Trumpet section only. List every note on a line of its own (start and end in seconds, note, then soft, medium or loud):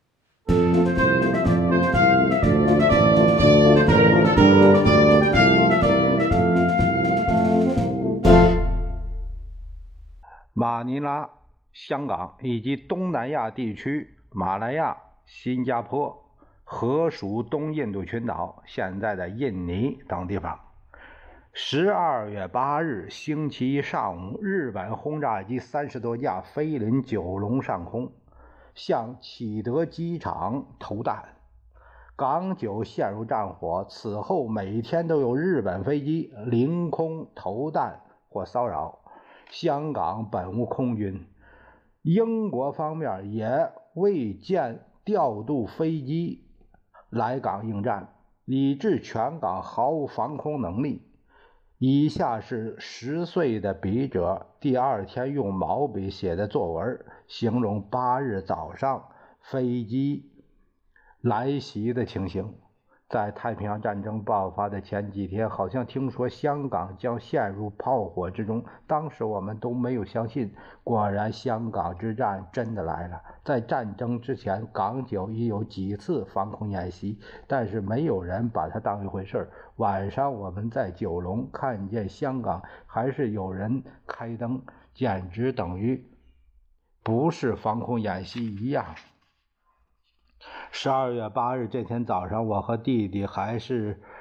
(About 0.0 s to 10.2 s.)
0.48 0.82 A4 medium
0.85 0.96 C5 medium
0.97 1.31 C5 medium
1.34 1.46 E5 medium
1.45 1.69 D5 medium
1.71 1.93 C5 medium
1.93 2.27 F5 medium
2.30 2.42 E5 medium
2.42 2.78 D5 medium
2.79 2.90 E5 medium
2.89 3.35 D5 medium
3.38 3.73 D5 loud
3.76 3.81 C5 loud
3.87 4.21 A#4 medium
4.25 4.36 A4 medium
4.36 4.70 A#4 loud
4.74 4.79 D5 loud
4.84 5.18 D5 loud
5.22 5.27 G5 medium
5.33 5.67 F5 loud
5.70 5.82 E5 medium
5.82 6.16 D5 medium
6.19 6.30 E5 medium
6.30 8.00 F5 medium
8.24 8.44 F5 medium